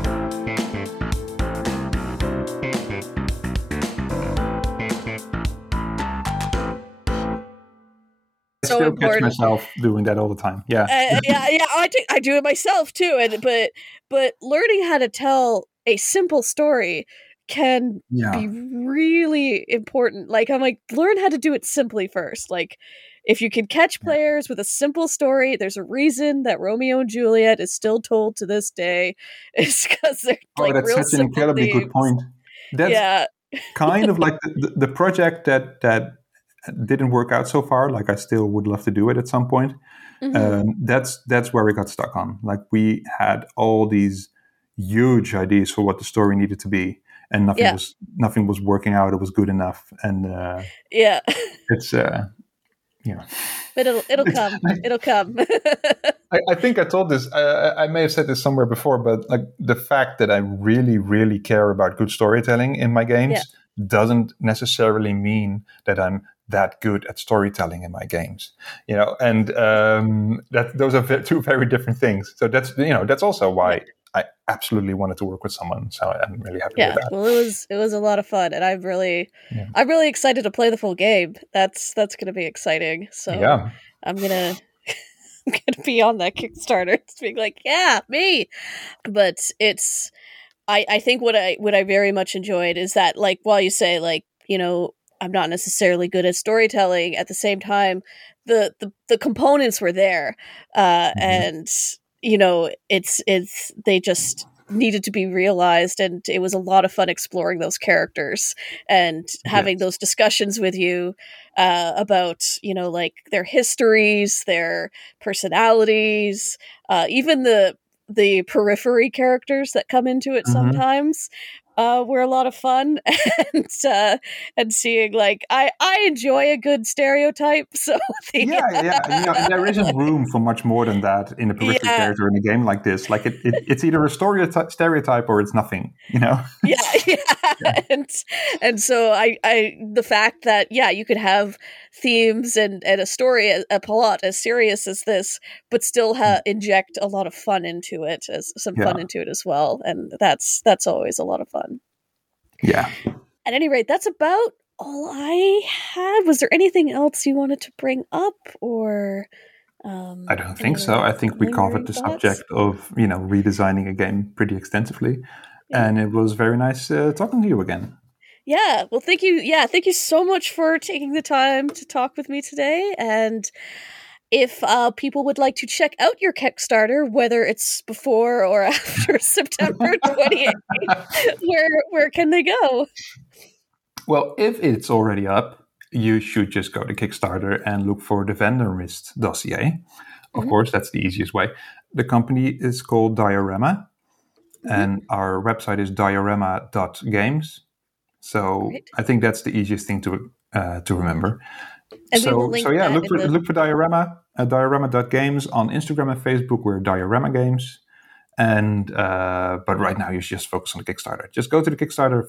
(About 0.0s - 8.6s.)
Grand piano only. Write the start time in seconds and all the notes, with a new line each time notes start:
0.04 A3 E4 G4 C5
1.39 A3 E4 G4 C5
2.20 B2 D4 E4 C5
4.10 B3 D4 E4 C5
4.36 A3 C4 G4 B4
5.72 B5
5.99 A5
6.26 G5
6.53 A3 C4 G4 B4
7.07 A3 C4 G4 B4